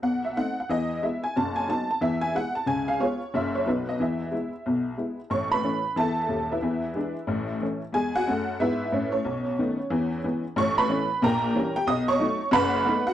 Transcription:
0.02 0.31 B1 soft
0.02 0.31 B2 medium
0.02 0.23 F#5 medium
0.25 0.37 E5 medium
0.37 0.55 A3 soft
0.37 0.55 C4 soft
0.37 0.55 D#4 soft
0.37 0.58 F#5 medium
0.60 0.70 F#5 medium
0.69 0.97 E2 medium
0.69 0.97 E3 medium
0.69 1.03 D#5 medium
1.02 1.20 G#3 soft
1.02 1.21 B3 soft
1.02 1.21 E4 soft
1.02 1.23 E5 medium
1.24 1.36 G#5 medium
1.36 1.64 F#1 medium
1.36 1.64 F#2 medium
1.36 1.56 A5 medium
1.56 1.68 G#5 medium
1.68 1.86 F#3 soft
1.68 1.87 B3 soft
1.68 1.87 D#4 soft
1.68 1.89 A5 medium
1.91 2.01 A5 medium
2.01 2.29 E2 medium
2.01 2.29 E3 medium
2.01 2.22 E5 medium
2.21 2.34 G#5 medium
2.35 2.53 G#3 soft
2.35 2.53 B3 soft
2.35 2.53 E4 soft
2.35 2.55 F#5 medium
2.55 2.68 A5 medium
2.66 2.95 C#2 medium
2.66 2.95 C#3 medium
2.66 2.88 G#5 medium
2.88 3.00 F5 medium
3.00 3.18 G#3 soft
3.00 3.19 B3 soft
3.00 3.19 F4 soft
3.00 3.33 C#5 medium
3.34 3.62 F#1 medium
3.34 3.62 F#2 medium
3.34 3.52 F#3 soft
3.34 3.52 A#3 soft
3.34 3.53 F#4 soft
3.34 3.55 E5 medium
3.55 3.67 C#5 medium
3.66 3.95 B1 medium
3.66 3.94 B2 medium
3.66 3.84 F#3 soft
3.66 3.85 B3 soft
3.66 3.86 D#4 soft
3.66 3.87 B4 medium
3.89 4.00 D#5 medium
3.99 4.27 E2 medium
3.99 4.28 E3 medium
3.99 5.19 E5 medium
4.32 4.50 G#3 soft
4.32 4.51 B3 soft
4.32 4.50 E4 soft
4.66 4.94 B1 medium
4.66 4.94 B2 medium
4.98 5.16 G#3 soft
4.98 5.16 B3 soft
4.98 5.17 E4 soft
5.30 5.58 A1 medium
5.30 5.59 A2 medium
5.30 5.51 C#5 medium
5.30 5.51 C#6 medium
5.52 5.95 B4 medium
5.52 5.97 B5 medium
5.63 5.82 E3 soft
5.63 5.82 A3 soft
5.63 5.82 C#4 soft
5.96 6.25 E2 medium
5.96 6.24 E3 medium
5.96 6.47 A4 medium
5.96 6.47 E5 medium
5.96 6.50 A5 loud
6.28 6.55 D#1 medium
6.28 6.55 D#2 medium
6.51 7.79 E4 medium
6.51 7.79 B4 soft
6.51 7.82 E5 medium
6.62 6.90 E2 medium
6.62 6.90 E3 medium
6.95 7.13 E3 soft
6.95 7.13 G#3 soft
6.95 7.14 D4 medium
7.27 7.56 A1 medium
7.27 7.56 A2 medium
7.61 7.79 E3 soft
7.61 7.80 A3 soft
7.61 7.80 C#4 soft
7.93 8.19 E2 medium
7.93 8.21 G#3 medium
7.93 8.13 G#4 medium
7.93 8.14 G#5 medium
8.15 8.58 F#4 medium
8.15 8.60 F#5 loud
8.27 8.53 F#2 medium
8.27 8.54 A3 medium
8.60 8.86 G#2 medium
8.60 8.87 B3 medium
8.60 9.10 E4 medium
8.60 9.10 B4 medium
8.60 9.13 E5 medium
8.92 9.19 A2 medium
8.92 9.12 C#4 medium
9.12 10.40 C#4 soft
9.12 10.44 C#5 medium
9.24 9.53 B1 medium
9.24 9.53 B2 medium
9.59 9.77 D#3 soft
9.59 9.77 A3 medium
9.59 9.77 B3 medium
9.90 10.19 E2 medium
9.90 10.19 E3 medium
10.24 10.42 E3 medium
10.24 10.42 G#3 soft
10.24 10.43 B3 soft
10.56 10.85 A1 medium
10.56 10.84 A2 medium
10.56 10.77 C#5 medium
10.56 10.78 C#6 loud
10.78 11.20 B4 medium
10.78 11.23 B5 loud
10.89 11.07 E3 medium
10.89 11.07 A3 medium
10.89 11.07 C#4 medium
11.22 11.50 A#1 medium
11.22 11.50 A#2 loud
11.22 11.73 A#4 medium
11.22 11.73 G5 medium
11.22 11.76 A#5 loud
11.55 11.73 E3 medium
11.55 11.74 G3 medium
11.55 11.74 C#4 medium
11.76 11.88 G4 medium
11.76 11.88 G5 loud
11.87 12.15 B1 medium
11.87 12.15 B2 medium
11.87 12.07 D#5 medium
11.87 12.08 D#6 loud
12.08 12.51 C#5 medium
12.08 12.54 C#6 loud
12.19 12.38 F#3 medium
12.19 12.38 A3 medium
12.19 12.38 D#4 medium
12.51 12.81 F#1 medium
12.51 12.80 F#2 loud
12.51 13.03 B4 loud
12.51 13.03 F#5 medium
12.51 13.06 B5 loud
12.86 13.04 A3 medium
12.86 13.04 B3 medium
12.86 13.05 D#4 medium
13.07 13.13 F#4 medium
13.07 13.13 F#5 loud

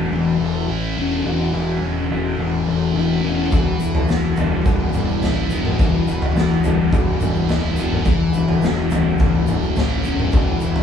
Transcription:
0.00 0.10 E1 medium
0.00 0.11 E3 medium
0.00 0.39 A3 medium
0.00 0.95 C#4 medium
0.00 0.69 E4 medium
0.12 0.39 E1 medium
0.12 1.24 E3 medium
0.40 0.67 E1 medium
0.40 1.82 A3 medium
0.68 0.95 A1 medium
0.68 1.53 E4 medium
0.97 1.24 E1 medium
0.97 1.81 C#4 medium
1.25 1.52 E1 medium
1.25 2.38 E3 medium
1.53 1.80 E1 medium
1.53 2.95 E4 medium
1.81 2.08 E1 medium
1.81 3.23 C#4 medium
2.10 2.37 E1 medium
2.10 2.66 A3 medium
2.38 2.66 E1 medium
2.38 3.52 E3 medium
2.67 2.94 E1 medium
2.67 3.52 A3 medium
2.95 3.22 E1 medium
2.95 3.80 E4 medium
3.23 3.50 E1 medium
3.23 3.52 C#4 medium
3.51 3.79 E1 medium
3.51 4.64 E3 medium
3.51 kick loud
3.51 floor tom medium
3.51 shaker medium
3.80 4.07 E1 medium
3.80 5.21 E4 medium
3.80 shaker medium
3.95 floor tom medium
4.08 4.35 E1 medium
4.08 5.49 B3 medium
4.08 snare medium
4.08 shaker medium
4.37 4.64 E1 medium
4.37 4.93 G3 medium
4.37 floor tom medium
4.37 shaker medium
4.64 4.93 E1 medium
4.64 5.79 E3 medium
4.64 kick loud
4.64 floor tom medium
4.64 mid tom medium
4.64 shaker medium
4.93 5.21 E1 medium
4.93 6.36 G3 medium
4.93 mid tom medium
4.93 shaker medium
5.08 shaker soft
5.22 5.49 A1 medium
5.22 6.07 E4 medium
5.22 snare medium
5.22 floor tom medium
5.22 shaker medium
5.50 5.77 E1 medium
5.50 6.34 B3 medium
5.50 shaker medium
5.65 mid tom medium
5.79 6.06 E1 medium
5.79 6.92 E3 medium
5.79 kick loud
5.79 floor tom medium
5.79 shaker medium
6.07 6.34 E1 medium
6.07 7.48 E4 medium
6.07 shaker medium
6.22 floor tom medium
6.35 6.62 E1 medium
6.35 7.76 B3 medium
6.35 snare medium
6.35 shaker medium
6.64 6.91 E1 medium
6.64 7.19 G3 medium
6.64 floor tom medium
6.64 shaker medium
6.92 7.19 E1 medium
6.92 8.05 E3 medium
6.92 kick loud
6.92 floor tom medium
6.92 mid tom medium
6.92 shaker medium
7.20 7.48 E1 medium
7.20 8.06 G3 medium
7.20 mid tom medium
7.20 shaker medium
7.35 shaker soft
7.49 7.76 E1 medium
7.49 8.34 E4 medium
7.49 snare medium
7.49 floor tom medium
7.49 shaker medium
7.76 8.05 E1 medium
7.76 8.06 B3 medium
7.76 shaker medium
7.92 mid tom medium
8.05 8.33 E1 medium
8.05 9.18 E3 medium
8.05 kick loud
8.05 floor tom medium
8.05 shaker medium
8.34 8.61 E1 medium
8.34 9.75 E4 medium
8.34 shaker loud
8.48 floor tom medium
8.62 8.90 E1 medium
8.62 10.03 C#4 medium
8.62 snare medium
8.62 shaker medium
8.91 9.18 E1 medium
8.91 9.46 A3 medium
8.91 floor tom medium
8.91 shaker medium
9.19 9.46 E1 medium
9.19 10.32 E3 medium
9.19 kick loud
9.19 floor tom medium
9.19 mid tom medium
9.19 shaker medium
9.47 9.74 E1 medium
9.47 10.83 A3 medium
9.47 mid tom medium
9.47 shaker medium
9.62 shaker soft
9.76 10.03 A1 medium
9.76 10.60 E4 medium
9.76 snare medium
9.76 floor tom medium
9.76 shaker medium
10.04 10.31 E1 medium
10.04 10.83 C#4 medium
10.04 shaker medium
10.19 mid tom medium
10.32 10.60 E1 medium
10.32 10.83 E3 medium
10.32 kick loud
10.32 floor tom medium
10.32 shaker medium
10.61 10.83 E1 medium
10.61 10.83 E4 medium
10.61 shaker medium
10.75 floor tom medium
10.75 shaker soft

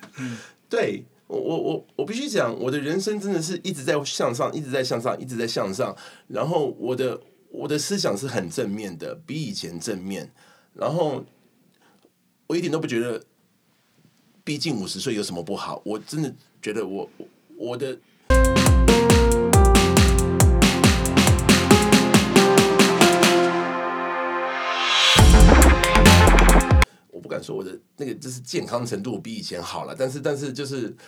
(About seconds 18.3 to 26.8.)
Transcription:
18.30 25.15 F2 medium
18.30 25.15 C3 medium
18.30 25.15 F3 medium
18.30 18.80 C4 medium
18.30 18.80 C5 medium
18.30 riser medium
18.34 closed hi-hat soft
18.45 closed hi-hat medium
18.56 snare soft
18.66 kick loud
18.66 closed hi-hat medium
18.88 19.45 A#3 medium
18.88 19.45 A#4 medium
18.88 snare medium
18.88 closed hi-hat medium
19.10 kick loud
19.10 snare medium
19.10 closed hi-hat medium
19.32 closed hi-hat medium
19.53 21.62 G3 medium
19.53 21.63 G4 medium
19.53 kick medium
19.53 closed hi-hat medium
19.65 closed hi-hat soft
19.75 snare medium
19.75 open hi-hat loud
19.97 kick loud
19.97 snare medium
19.97 closed hi-hat medium
20.08 closed hi-hat soft
20.19 closed hi-hat medium
20.40 kick loud
20.40 closed hi-hat medium
20.62 snare medium
20.62 closed hi-hat medium
20.84 kick medium
20.84 snare medium
20.84 closed hi-hat medium
21.05 closed hi-hat medium
21.17 snare medium
21.27 kick loud
21.27 closed hi-hat medium
21.39 closed hi-hat soft
21.49 snare medium
21.49 open hi-hat medium
21.71 22.28 G#3 medium
21.71 22.28 G#4 loud
21.71 kick loud
21.71 snare medium
21.71 closed hi-hat medium
21.82 closed hi-hat soft
21.92 snare medium
21.92 closed hi-hat medium
22.14 kick loud
22.14 snare medium
22.14 closed hi-hat medium
22.36 22.93 G3 medium
22.36 22.93 G4 loud
22.36 snare medium
22.36 closed hi-hat medium
22.58 kick loud
22.58 snare medium
22.58 closed hi-hat medium
22.79 snare medium
22.79 closed hi-hat medium
23.01 23.45 F3 medium
23.01 23.45 F4 medium
23.01 kick loud
23.01 snare medium
23.01 closed hi-hat medium
23.13 closed hi-hat soft
23.23 snare medium
23.23 open hi-hat medium
24.32 reverse cymbal medium
25.19 25.50 F1 loud
25.19 26.84 F3 medium
25.19 26.84 C4 medium
25.19 26.84 G#4 medium
25.19 kick loud
25.19 closed hi-hat medium
25.19 crash loud
25.19 impact medium
25.30 closed hi-hat soft
25.40 closed hi-hat medium
25.52 25.72 C2 loud
25.62 closed hi-hat medium
25.84 25.95 G#3 medium
25.84 25.95 F4 medium
25.84 25.95 C5 loud
25.84 finger snap medium
25.84 open hi-hat loud
25.95 26.04 F1 medium
25.95 finger snap medium
26.05 26.26 F2 loud
26.05 snare loud
26.05 closed hi-hat medium
26.27 26.59 F1 loud
26.27 closed hi-hat medium
26.39 finger snap medium
26.49 closed hi-hat medium
26.61 closed hi-hat soft
26.71 kick medium

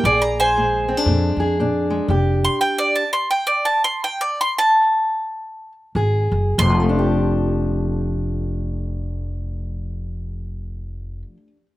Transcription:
0.04 0.91 A#1 medium
0.04 0.52 A#2 medium
0.04 1.39 G#4 medium
0.04 0.21 D5 medium
0.22 0.38 A#5 medium
0.40 1.38 C5 medium
0.40 1.39 G#5 medium
0.57 1.03 A#2 medium
0.57 1.89 G#3 medium
0.89 0.97 C4 medium
0.97 1.58 D4 soft
1.06 1.32 F2 medium
1.06 1.54 A#2 medium
1.37 1.98 F2 medium
1.37 2.08 G#4 medium
1.60 2.06 A#2 medium
1.60 3.03 D4 medium
1.90 2.10 G#3 medium
2.08 2.46 F1 medium
2.08 2.53 F2 medium
2.08 3.03 G4 medium
2.45 2.60 C6 medium
2.61 2.78 G5 medium
2.78 2.95 D5 medium
2.95 3.12 A5 medium
3.13 3.30 C6 medium
3.31 3.48 G5 medium
3.47 3.65 D5 medium
3.65 3.83 A5 medium
3.84 4.02 C6 medium
4.04 4.21 G5 medium
4.21 4.39 D5 medium
4.41 4.58 C6 medium
4.58 5.72 A5 loud
5.95 6.29 G#1 medium
5.95 6.54 F#2 medium
5.95 6.56 G#4 medium
6.32 6.55 F#1 medium
6.58 11.21 F1 medium
6.58 11.26 F2 medium
6.58 11.22 C6 loud
6.70 11.37 F3 medium
6.80 11.47 A3 medium
6.89 11.56 D4 medium
6.99 11.66 G4 medium

